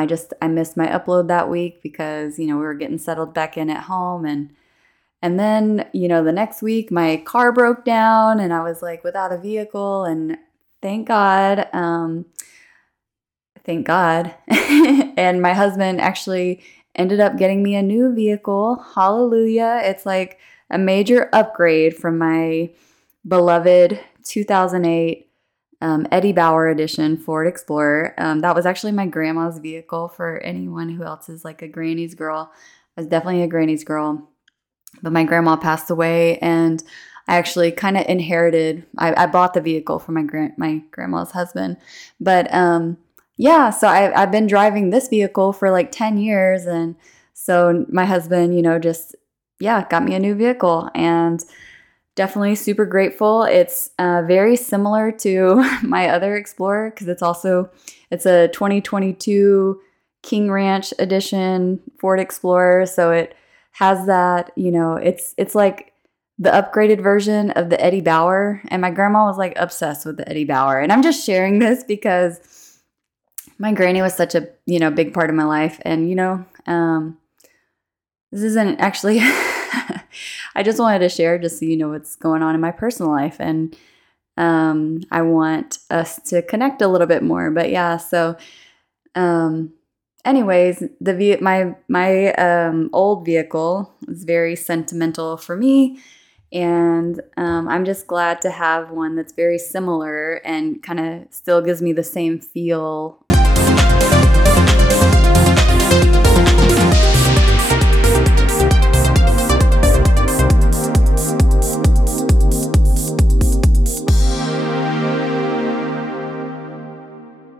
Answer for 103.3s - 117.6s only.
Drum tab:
CC |------------------------------------------------|------------------------------------------------|------------------------------------------------|------------------------------------------------|
RD |------x-----------x-----------x-----------x-----|------x-----------x-----------x-----------x-----|------------------------------------------------|------------------------------------------------|
HH |x--x--o--x--x--x--o--x--x--x--o--x--x--x--o--x--|x--x--o--x--x--o--o--x--x--x--o--x--x--x--o--x--|x--x--o--x--x--x--o--x--x--x--o--x--x--x--o--x--|x--x--o--x--x--o--o--x--x--x--o--x--x--x--o--x--|
CP |------------x-----------------------x-----------|------------x-----------------------x-----------|------------------------------------------------|------------------------------------------------|
SD |------------------------------------------------|------------------------------------o---o---o---|------------------------------------------------|------------------------------------------------|
BD |o-----------o-----------o-----------o-----------|o-----------o-----------o-----o-----o-----------|o-----------o-----------o-----------o-----------|o-----------o-----------o-----o-----o-----------|

CC |------------------------------------------------|------------------------------------------------|x-----------------------------------------------|------------------------------------------------|
RD |------------------------------------------------|------------------------------------------------|------------------------------------------------|------------------------------------------------|
HH |x--x--o--x--x--x--o--x--x--x--o--x--x--x--o--x--|x--x--o--x--x--o--o--x--x--x--o--x--x--x--o--x--|------------------------------------------------|------------------------------------------------|
CP |------------------------------------------------|------------------------------------------------|------------------------------------------------|------------------------------------------------|
SD |------------------------------------------------|------------------------------------------------|------------------------------------------------|------------------------------------------------|
BD |o-----------o-----------o-----------o-----------|o-----------o-----------o-----o-----o-----------|o-----------------------------------------------|------------------------------------------------|